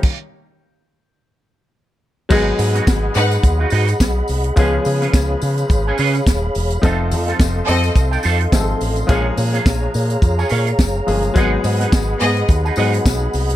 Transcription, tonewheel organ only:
0, 0, Header, 1, 2, 480
1, 0, Start_track
1, 0, Tempo, 566038
1, 29, Time_signature, 4, 2, 24, 8
1, 11497, End_track
2, 0, Start_track
2, 0, Title_t, "Tonewheel organ"
2, 0, Program_c, 0, 16
2, 1953, Note_on_c, 0, 68, 67
2, 1957, Note_on_c, 0, 78, 65
2, 1957, Note_on_c, 0, 83, 73
2, 1958, Note_on_c, 0, 75, 59
2, 3857, Note_off_c, 0, 75, 0
2, 3857, Note_off_c, 0, 78, 0
2, 3857, Note_off_c, 0, 83, 0
2, 3876, Note_on_c, 0, 77, 61
2, 3878, Note_on_c, 0, 73, 62
2, 3881, Note_on_c, 0, 83, 78
2, 5758, Note_off_c, 0, 68, 0
2, 5776, Note_off_c, 0, 73, 0
2, 5777, Note_off_c, 0, 83, 0
2, 5784, Note_on_c, 0, 84, 70
2, 5788, Note_on_c, 0, 69, 74
2, 5788, Note_on_c, 0, 75, 67
2, 7688, Note_off_c, 0, 84, 0
2, 7690, Note_off_c, 0, 69, 0
2, 7690, Note_off_c, 0, 75, 0
2, 7718, Note_on_c, 0, 82, 81
2, 7720, Note_on_c, 0, 73, 67
2, 7723, Note_on_c, 0, 68, 70
2, 9598, Note_off_c, 0, 77, 0
2, 9616, Note_off_c, 0, 82, 0
2, 9617, Note_off_c, 0, 73, 0
2, 9640, Note_on_c, 0, 75, 71
2, 9643, Note_on_c, 0, 78, 59
2, 9643, Note_on_c, 0, 83, 77
2, 11497, Note_off_c, 0, 68, 0
2, 11497, Note_off_c, 0, 75, 0
2, 11497, Note_off_c, 0, 78, 0
2, 11497, Note_off_c, 0, 83, 0
2, 11497, End_track
0, 0, End_of_file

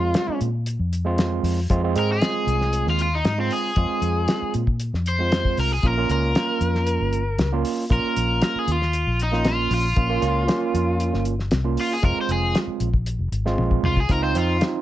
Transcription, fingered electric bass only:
0, 0, Header, 1, 3, 480
1, 0, Start_track
1, 0, Key_signature, -4, "minor"
1, 0, Tempo, 516351
1, 1579, Time_signature, 4, 2, 24, 8
1, 13773, End_track
2, 0, Start_track
2, 0, Title_t, "Fingered electric bass"
2, 0, Program_c, 0, 33
2, 0, Note_on_c, 0, 41, 81
2, 117, Note_off_c, 0, 41, 0
2, 378, Note_on_c, 0, 46, 90
2, 715, Note_off_c, 0, 46, 0
2, 736, Note_on_c, 0, 41, 83
2, 1299, Note_off_c, 0, 41, 0
2, 1330, Note_on_c, 0, 41, 92
2, 1558, Note_off_c, 0, 41, 0
2, 1579, Note_on_c, 0, 41, 103
2, 1803, Note_off_c, 0, 41, 0
2, 1814, Note_on_c, 0, 44, 92
2, 2040, Note_off_c, 0, 44, 0
2, 2292, Note_on_c, 0, 36, 84
2, 2634, Note_off_c, 0, 36, 0
2, 2660, Note_on_c, 0, 39, 82
2, 2994, Note_off_c, 0, 39, 0
2, 3015, Note_on_c, 0, 44, 80
2, 3242, Note_off_c, 0, 44, 0
2, 3500, Note_on_c, 0, 41, 102
2, 3615, Note_off_c, 0, 41, 0
2, 3730, Note_on_c, 0, 41, 86
2, 3959, Note_off_c, 0, 41, 0
2, 4224, Note_on_c, 0, 46, 87
2, 4561, Note_off_c, 0, 46, 0
2, 4587, Note_on_c, 0, 41, 76
2, 5147, Note_off_c, 0, 41, 0
2, 5182, Note_on_c, 0, 36, 88
2, 5407, Note_off_c, 0, 36, 0
2, 5420, Note_on_c, 0, 34, 95
2, 5645, Note_off_c, 0, 34, 0
2, 5662, Note_on_c, 0, 37, 93
2, 5887, Note_off_c, 0, 37, 0
2, 6139, Note_on_c, 0, 41, 94
2, 6479, Note_off_c, 0, 41, 0
2, 6506, Note_on_c, 0, 31, 83
2, 6839, Note_off_c, 0, 31, 0
2, 6861, Note_on_c, 0, 37, 89
2, 7086, Note_off_c, 0, 37, 0
2, 7348, Note_on_c, 0, 34, 112
2, 7461, Note_off_c, 0, 34, 0
2, 7589, Note_on_c, 0, 34, 86
2, 7810, Note_off_c, 0, 34, 0
2, 8063, Note_on_c, 0, 39, 89
2, 8401, Note_off_c, 0, 39, 0
2, 8427, Note_on_c, 0, 34, 84
2, 8988, Note_off_c, 0, 34, 0
2, 9021, Note_on_c, 0, 34, 105
2, 9246, Note_off_c, 0, 34, 0
2, 9265, Note_on_c, 0, 34, 99
2, 9489, Note_off_c, 0, 34, 0
2, 9501, Note_on_c, 0, 37, 92
2, 9726, Note_off_c, 0, 37, 0
2, 9983, Note_on_c, 0, 41, 95
2, 10321, Note_off_c, 0, 41, 0
2, 10348, Note_on_c, 0, 31, 86
2, 10680, Note_off_c, 0, 31, 0
2, 10708, Note_on_c, 0, 36, 88
2, 10929, Note_off_c, 0, 36, 0
2, 11183, Note_on_c, 0, 29, 105
2, 11298, Note_off_c, 0, 29, 0
2, 11418, Note_on_c, 0, 29, 82
2, 11644, Note_off_c, 0, 29, 0
2, 11898, Note_on_c, 0, 34, 86
2, 12237, Note_off_c, 0, 34, 0
2, 12259, Note_on_c, 0, 29, 82
2, 12371, Note_off_c, 0, 29, 0
2, 12377, Note_on_c, 0, 32, 81
2, 12596, Note_off_c, 0, 32, 0
2, 12622, Note_on_c, 0, 34, 83
2, 12838, Note_off_c, 0, 34, 0
2, 12855, Note_on_c, 0, 36, 88
2, 13074, Note_off_c, 0, 36, 0
2, 13100, Note_on_c, 0, 37, 88
2, 13324, Note_off_c, 0, 37, 0
2, 13339, Note_on_c, 0, 41, 92
2, 13563, Note_off_c, 0, 41, 0
2, 13773, End_track
3, 0, Start_track
3, 0, Title_t, "Muted fingered electric bass strokes"
3, 260, Note_on_c, 9, 29, 34
3, 353, Note_off_c, 9, 29, 0
3, 4108, Note_on_c, 9, 29, 34
3, 4201, Note_off_c, 9, 29, 0
3, 7471, Note_on_c, 9, 29, 40
3, 7564, Note_off_c, 9, 29, 0
3, 7949, Note_on_c, 9, 29, 36
3, 8042, Note_off_c, 9, 29, 0
3, 11777, Note_on_c, 9, 29, 39
3, 11870, Note_off_c, 9, 29, 0
3, 13773, End_track
0, 0, End_of_file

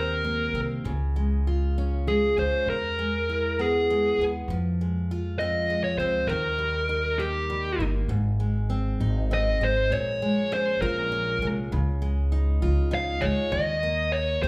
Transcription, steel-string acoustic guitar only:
0, 0, Header, 1, 2, 480
1, 0, Start_track
1, 0, Key_signature, -4, "major"
1, 0, Tempo, 604230
1, 678, Time_signature, 6, 3, 24, 8
1, 11502, End_track
2, 0, Start_track
2, 0, Title_t, "Steel-string acoustic guitar"
2, 0, Program_c, 0, 25
2, 0, Note_on_c, 0, 51, 64
2, 0, Note_on_c, 0, 58, 45
2, 0, Note_on_c, 0, 60, 48
2, 0, Note_on_c, 0, 67, 50
2, 184, Note_off_c, 0, 58, 0
2, 194, Note_on_c, 0, 58, 45
2, 425, Note_off_c, 0, 60, 0
2, 435, Note_on_c, 0, 60, 48
2, 674, Note_off_c, 0, 51, 0
2, 677, Note_on_c, 0, 49, 58
2, 726, Note_off_c, 0, 60, 0
2, 727, Note_off_c, 0, 58, 0
2, 729, Note_off_c, 0, 67, 0
2, 923, Note_on_c, 0, 56, 45
2, 1170, Note_on_c, 0, 65, 51
2, 1413, Note_on_c, 0, 61, 47
2, 1645, Note_off_c, 0, 56, 0
2, 1648, Note_on_c, 0, 56, 49
2, 1880, Note_off_c, 0, 61, 0
2, 1889, Note_on_c, 0, 61, 49
2, 2120, Note_off_c, 0, 49, 0
2, 2173, Note_off_c, 0, 65, 0
2, 2174, Note_off_c, 0, 61, 0
2, 2370, Note_off_c, 0, 56, 0
2, 2373, Note_on_c, 0, 56, 47
2, 2616, Note_on_c, 0, 64, 47
2, 2854, Note_on_c, 0, 59, 50
2, 3098, Note_off_c, 0, 56, 0
2, 3101, Note_on_c, 0, 56, 51
2, 3326, Note_off_c, 0, 59, 0
2, 3347, Note_on_c, 0, 59, 53
2, 3577, Note_on_c, 0, 53, 62
2, 3612, Note_off_c, 0, 64, 0
2, 3615, Note_off_c, 0, 56, 0
2, 3619, Note_off_c, 0, 59, 0
2, 3822, Note_on_c, 0, 56, 46
2, 4060, Note_on_c, 0, 65, 55
2, 4293, Note_on_c, 0, 60, 52
2, 4519, Note_off_c, 0, 56, 0
2, 4528, Note_on_c, 0, 56, 50
2, 4755, Note_off_c, 0, 60, 0
2, 4764, Note_on_c, 0, 60, 50
2, 4997, Note_off_c, 0, 53, 0
2, 5000, Note_on_c, 0, 51, 66
2, 5043, Note_off_c, 0, 60, 0
2, 5044, Note_off_c, 0, 56, 0
2, 5049, Note_off_c, 0, 65, 0
2, 5231, Note_on_c, 0, 55, 48
2, 5474, Note_on_c, 0, 63, 49
2, 5716, Note_on_c, 0, 58, 52
2, 5946, Note_off_c, 0, 55, 0
2, 5955, Note_on_c, 0, 55, 49
2, 6189, Note_off_c, 0, 58, 0
2, 6198, Note_on_c, 0, 58, 45
2, 6427, Note_on_c, 0, 44, 60
2, 6437, Note_off_c, 0, 51, 0
2, 6483, Note_off_c, 0, 55, 0
2, 6483, Note_off_c, 0, 63, 0
2, 6484, Note_off_c, 0, 58, 0
2, 6671, Note_on_c, 0, 56, 45
2, 6909, Note_on_c, 0, 60, 51
2, 7154, Note_on_c, 0, 63, 58
2, 7386, Note_off_c, 0, 60, 0
2, 7396, Note_on_c, 0, 60, 57
2, 7632, Note_off_c, 0, 56, 0
2, 7635, Note_on_c, 0, 56, 50
2, 7875, Note_off_c, 0, 44, 0
2, 7880, Note_on_c, 0, 46, 62
2, 7925, Note_off_c, 0, 60, 0
2, 7925, Note_off_c, 0, 63, 0
2, 8117, Note_off_c, 0, 56, 0
2, 8120, Note_on_c, 0, 56, 52
2, 8356, Note_on_c, 0, 61, 55
2, 8597, Note_on_c, 0, 65, 60
2, 8828, Note_off_c, 0, 61, 0
2, 8832, Note_on_c, 0, 61, 53
2, 9069, Note_off_c, 0, 56, 0
2, 9072, Note_on_c, 0, 56, 57
2, 9308, Note_off_c, 0, 46, 0
2, 9311, Note_on_c, 0, 49, 71
2, 9360, Note_off_c, 0, 61, 0
2, 9361, Note_off_c, 0, 56, 0
2, 9363, Note_off_c, 0, 65, 0
2, 9547, Note_on_c, 0, 56, 51
2, 9786, Note_on_c, 0, 63, 49
2, 10026, Note_on_c, 0, 65, 65
2, 10253, Note_off_c, 0, 63, 0
2, 10256, Note_on_c, 0, 63, 58
2, 10488, Note_off_c, 0, 56, 0
2, 10498, Note_on_c, 0, 56, 58
2, 10740, Note_on_c, 0, 51, 65
2, 10747, Note_off_c, 0, 49, 0
2, 10789, Note_off_c, 0, 63, 0
2, 10790, Note_off_c, 0, 56, 0
2, 10794, Note_off_c, 0, 65, 0
2, 10986, Note_on_c, 0, 58, 51
2, 11467, Note_on_c, 0, 67, 62
2, 11502, Note_off_c, 0, 51, 0
2, 11502, Note_off_c, 0, 58, 0
2, 11502, Note_off_c, 0, 67, 0
2, 11502, End_track
0, 0, End_of_file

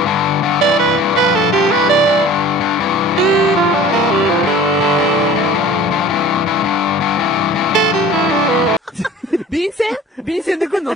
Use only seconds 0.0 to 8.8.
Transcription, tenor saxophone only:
0, 0, Header, 1, 2, 480
1, 0, Start_track
1, 0, Tempo, 548446
1, 50, Time_signature, 4, 2, 24, 8
1, 7675, End_track
2, 0, Start_track
2, 0, Title_t, "Tenor saxophone"
2, 0, Program_c, 0, 66
2, 535, Note_on_c, 0, 74, 108
2, 687, Note_off_c, 0, 74, 0
2, 695, Note_on_c, 0, 71, 98
2, 847, Note_off_c, 0, 71, 0
2, 1021, Note_on_c, 0, 71, 99
2, 1185, Note_on_c, 0, 69, 93
2, 1199, Note_off_c, 0, 71, 0
2, 1331, Note_off_c, 0, 69, 0
2, 1336, Note_on_c, 0, 67, 88
2, 1498, Note_on_c, 0, 71, 92
2, 1511, Note_off_c, 0, 67, 0
2, 1648, Note_off_c, 0, 71, 0
2, 1659, Note_on_c, 0, 74, 109
2, 1964, Note_off_c, 0, 74, 0
2, 2780, Note_on_c, 0, 67, 105
2, 3084, Note_off_c, 0, 67, 0
2, 3118, Note_on_c, 0, 65, 77
2, 3276, Note_on_c, 0, 62, 82
2, 3289, Note_off_c, 0, 65, 0
2, 3418, Note_off_c, 0, 62, 0
2, 3436, Note_on_c, 0, 58, 82
2, 3599, Note_on_c, 0, 55, 88
2, 3612, Note_off_c, 0, 58, 0
2, 3754, Note_on_c, 0, 53, 90
2, 3767, Note_off_c, 0, 55, 0
2, 3897, Note_off_c, 0, 53, 0
2, 3909, Note_on_c, 0, 50, 99
2, 5304, Note_off_c, 0, 50, 0
2, 6784, Note_on_c, 0, 69, 117
2, 6932, Note_off_c, 0, 69, 0
2, 6945, Note_on_c, 0, 67, 84
2, 7093, Note_off_c, 0, 67, 0
2, 7111, Note_on_c, 0, 64, 89
2, 7278, Note_on_c, 0, 62, 94
2, 7291, Note_off_c, 0, 64, 0
2, 7426, Note_on_c, 0, 59, 97
2, 7439, Note_off_c, 0, 62, 0
2, 7597, Note_on_c, 0, 57, 93
2, 7610, Note_off_c, 0, 59, 0
2, 7675, Note_off_c, 0, 57, 0
2, 7675, End_track
0, 0, End_of_file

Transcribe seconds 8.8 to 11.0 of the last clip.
便箋？便箋で来んの？